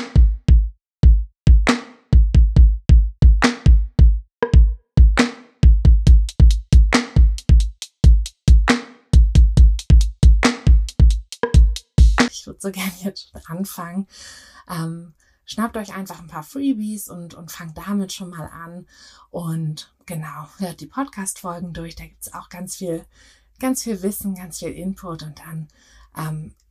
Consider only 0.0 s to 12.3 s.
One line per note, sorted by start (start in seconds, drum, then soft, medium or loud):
0.16 kick loud
0.48 kick medium
1.03 kick loud
1.47 kick medium
1.68 snare loud
1.68 clap medium
2.13 kick medium
2.35 kick medium
2.56 kick loud
2.89 kick medium
3.22 kick loud
3.44 snare loud
3.44 clap medium
3.66 kick loud
3.99 kick medium
4.43 cross-stick medium
4.54 kick medium
4.97 kick medium
5.19 snare loud
5.19 clap medium
5.63 kick medium
5.85 kick medium
6.07 kick loud
6.07 closed hi-hat medium
6.29 closed hi-hat medium
6.40 kick loud
6.51 closed hi-hat medium
6.73 kick medium
6.73 closed hi-hat medium
6.94 snare loud
6.94 clap medium
6.94 closed hi-hat medium
7.16 kick loud
7.38 closed hi-hat medium
7.49 kick medium
7.60 closed hi-hat medium
7.82 closed hi-hat medium
8.04 kick loud
8.04 closed hi-hat medium
8.26 closed hi-hat medium
8.48 kick medium
8.48 closed hi-hat medium
8.69 snare loud
8.69 clap medium
8.69 closed hi-hat medium
9.13 kick loud
9.13 closed hi-hat medium
9.35 kick medium
9.35 closed hi-hat medium
9.57 kick loud
9.57 closed hi-hat medium
9.79 closed hi-hat medium
9.90 kick loud
10.01 closed hi-hat medium
10.23 kick loud
10.23 closed hi-hat medium
10.44 snare loud
10.44 clap medium
10.44 closed hi-hat medium
10.67 kick loud
10.89 closed hi-hat medium
11.00 kick medium
11.10 closed hi-hat medium
11.32 closed hi-hat medium
11.43 cross-stick medium
11.54 kick loud
11.54 closed hi-hat medium
11.76 closed hi-hat medium
11.98 kick medium
11.98 open hi-hat medium
12.19 snare loud
12.19 clap medium
12.19 closed hi-hat medium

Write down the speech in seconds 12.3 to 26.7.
ich würde so gerne jetzt anfangen. Ähm, schnappt euch einfach ein paar Freebies und, und fangt damit schon mal an. Und genau, hört die Podcast-Folgen durch. Da gibt's auch ganz viel ganz viel Wissen, ganz viel Input und dann ähm,